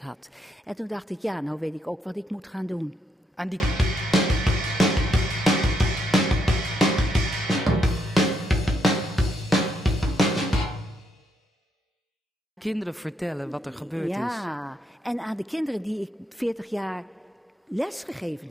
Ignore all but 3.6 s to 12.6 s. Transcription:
3.63 kick, crash
3.80 kick, crash
3.97 crash
4.14 snare, crash
4.30 kick, crash
4.47 kick, crash
4.64 crash
4.80 snare, crash
4.97 kick, crash
5.13 kick, crash
5.30 crash
5.46 snare, crash
5.63 kick, crash
5.80 kick, crash
5.97 crash
6.14 snare, crash
6.31 kick, crash
6.48 kick, crash
6.65 crash
6.81 snare, crash
6.98 kick, crash
7.15 kick, crash
7.32 crash
7.50 snare
7.66 floor tom
7.83 kick, open hi-hat
8.17 snare, open hi-hat
8.50 kick, open hi-hat
8.68 kick
8.85 snare, open hi-hat
9.18 kick, open hi-hat
9.52 snare, open hi-hat
9.85 kick, open hi-hat
10.03 kick
10.20 snare, open hi-hat
10.36 snare
10.53 kick, crash

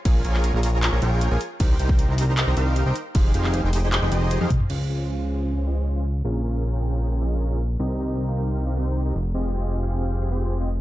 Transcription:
0.05 A#1 F4 G#4 A#4 C#5 G#5, kick, closed hi-hat, crash
0.25 A#1 F4 G#4 A#4 C#5 G#5, closed hi-hat
0.34 clap
0.44 closed hi-hat
0.54 A#1 F4 G#4 A#4 C#5 A#5
0.63 open hi-hat
0.83 clap, closed hi-hat
0.92 A#1 F4 G#4 A#4 C#5 A#5
1.02 A#1 F4 G#4 A#4 C#5 G5, closed hi-hat
1.21 closed hi-hat
1.31 A#1 F4 G#4 A#4 C#5 G#5
1.41 closed hi-hat
1.60 C2 D#4 G4 A#4 C5 G5, kick, closed hi-hat, crash
1.79 C2 D#4 G4 A#4 C5 G5, closed hi-hat
1.89 kick
1.99 closed hi-hat
2.09 C2 D#4 G4 A#4 C5 A#5
2.18 open hi-hat
2.37 clap, closed hi-hat
2.47 C2 D#4 G4 A#4 C5 A#5
2.57 C2 D#4 G4 A#4 C5 F5, closed hi-hat
2.76 closed hi-hat
2.86 C2 D#4 G4 A#4 C5 G5
2.96 closed hi-hat
3.15 F1 D#4 G4 G#4 C5 F5, kick, closed hi-hat, crash
3.34 F1 D#4 G4 G#4 C5 F5, closed hi-hat
3.44 clap
3.54 closed hi-hat
3.63 F1 D#4 G4 G#4 C5 G5
3.73 open hi-hat
3.92 clap, closed hi-hat
4.02 F1 D#4 G4 G#4 C5 G5
4.12 F1 D#4 G4 G#4 C5 D#5, closed hi-hat
4.31 closed hi-hat
4.41 F2 D#4 G4 G#4 C5 F5, high tom
4.50 kick, closed hi-hat, mid tom
4.60 mid tom
4.70 C#2 C#4 F4 G#4 C5 F5, crash
4.89 C#4 F4 G#4 C5 F5
5.18 C#4 F4 G#4 C5 G#5
5.57 C#4 F4 G#4 C5 G#5
5.67 C#4 F4 G#4 C5 D#5
5.96 C#4 F4 G#4 C5 F5
6.25 A#1 C#4 F4 G#4 A#4 F5
6.44 C#4 F4 G#4 A#4 F5
6.73 C#4 F4 G#4 A#4 G5
7.12 C#4 F4 G#4 A#4 G5
7.21 C#4 F4 G#4 A#4 D#5
7.50 C#4 F4 G#4 A#4 F5
7.79 C2 C4 D#4 G4 A#4 D#5
7.99 C4 D#4 G4 A#4 D#5
8.28 C4 D#4 G4 A#4 F5
8.67 C4 D#4 G4 A#4 F5
8.76 C4 D#4 G4 A#4 C5
9.05 C4 D#4 G4 A#4 D#5
9.15 F1
9.34 C4 F4 G4 G#4 D#5
9.54 C4 F4 G4 G#4 D#5
9.83 C4 F4 G4 G#4 F5
10.21 C4 F4 G4 G#4 F5
10.31 C4 F4 G4 G#4 C5
10.60 C4 F4 G4 G#4 D#5

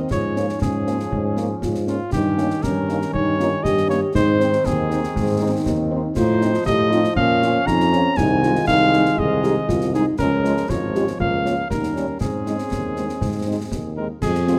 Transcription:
Already playing: C4
0.11 G#2 F3 C#4 F4 C#5, concert bass drum, snare
0.36 A#3 C#4 D#4, snare
0.49 snare
0.61 G#2 C#4 G#4, concert bass drum, snare
0.86 A#3 C#4, snare
1.00 snare
1.12 G#2, concert bass drum
1.37 A#3 C#4, snare
1.62 G#2 F4, concert bass drum, snare
1.75 snare
1.87 A#3 C#4 F4, snare
2.12 G2 D#3 C#4 D#4 G4, concert bass drum, snare, crash
2.38 A#3 C#4 D#4, snare
2.50 snare
2.63 G2 C#4 A#4, concert bass drum, snare
2.88 A#3 C#4 D#4, snare
3.02 snare
3.13 G2 D#4 C#5, concert bass drum
3.38 A#3 C#4 D#4 F4, snare
3.64 G2 G4 D#5, concert bass drum, snare
3.77 snare
3.88 A#3 C#4 D#4 C#5, snare
4.14 G#2 D#3 C4 D#4 C5, concert bass drum, snare
4.39 C4 D#4, snare
4.53 snare
4.65 D#2 G#4, concert bass drum, snare
4.90 C4 D#4, snare
5.03 snare
5.15 G#2 D#4, concert bass drum, snare
5.41 C4 D#4
5.65 D#2, concert bass drum, snare
5.91 C4 D#4
6.16 A2 F3 D#4 F4 C5, concert bass drum, snare, crash
6.41 C4 D#4 F4, snare
6.54 snare
6.66 A2 G4 D#5, concert bass drum, snare
6.91 C4 D#4 F4, snare
7.04 snare
7.16 A#2 C#4 F5, concert bass drum
7.42 C#4 F4, snare
7.66 F2 D#4 A#5, concert bass drum, snare
7.80 snare
7.92 C#4 F4, snare
8.17 C2 D#3 G#3 D#4 G#5, concert bass drum, snare
8.43 G#3 D#4 F4, snare
8.55 snare
8.67 C2 D#4 F5, concert bass drum, snare
8.93 G#3 D#4, snare
9.05 snare
9.18 C2 G#4 D#5, concert bass drum
9.43 G#3 D#4 G4, snare
9.68 C2 F4, concert bass drum, snare
9.81 snare
9.94 G#3 D#4 G#4, snare
10.18 C#2 F3 G#3 C#4 A#4, concert bass drum, snare, crash
10.44 G#3 C#4 F4, snare
10.57 snare
10.69 G#1 F4 C#5, concert bass drum, snare
10.94 G#3 C#4 F4 G4, snare
11.07 snare
11.19 C#2 A#3 F4 F5, concert bass drum
11.45 A#3 C#4 F4, snare
11.70 D#2 G3 C#4 D#4 A#4, concert bass drum, snare
11.83 snare
11.95 G3 C#4 D#4, snare
12.21 G#2 G#3 C4 G#4, concert bass drum, snare
12.46 G#3 C4 D#4, snare
12.59 snare
12.71 D#2, concert bass drum, snare
12.96 G#3 C4 D#4, snare
13.09 snare
13.21 G#2 C4, concert bass drum, snare
13.47 G#3 C4 D#4
13.72 D#2, concert bass drum, snare
13.97 G#3 C4 D#4 A#4
14.22 F2 F3 G#3 C4 G#4, concert bass drum, snare, crash
14.35 snare
14.47 G#3 C4 F4, snare

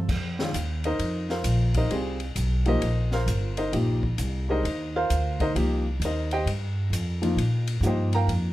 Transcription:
0.08 F2, kick, crash
0.39 D#3 G#3 D4 F4, snare
0.53 D#2, hi-hat pedal, ride
0.84 D#4 A#4 C5 D#5, ride
0.99 F2, ride
1.29 F4 A#4 C5 F5, snare
1.44 A#1, hi-hat pedal, ride
1.74 D#4 A#4 C5 D#5, kick, ride
1.90 C2 G3 C4 F4 G#4, ride
2.20 ride
2.36 B1, hi-hat pedal, ride
2.65 F3 A#3 D#4 G4 A#4 C5 D#5, ride
2.82 A#1, ride
3.11 F4 A#4 C5 F5, snare
3.26 G1, hi-hat pedal, ride
3.57 D#4 A#4 C5 D#5, ride
3.73 A#1 F3 A#3 D#4 G4, ride
4.03 kick
4.18 C2, hi-hat pedal, ride
4.49 G#3 D4 D#4 G4 A#4 C5 D#5
4.63 D#2, ride
4.96 F4 A#4 C5 F5
5.10 D2, hi-hat pedal, ride
5.40 D#4 A#4 C5 D#5, kick, ride
5.55 C2 F3 A#3 D#4 G4, ride
6.00 D#2, hi-hat pedal, ride
6.05 D#4 A#4 C5 D#5
6.31 G4 C5 D#5 G5, ride
6.46 G2, ride
6.90 F2, hi-hat pedal, ride
7.22 F3 A#3 D#4 F4, ride
7.36 A#2, ride
7.67 ride
7.81 G2 F3 A#3 D#4 G4, hi-hat pedal
7.86 G4 C5 D#5 G5
8.13 A#4 F5 G5 A#5, ride
8.27 F2, ride

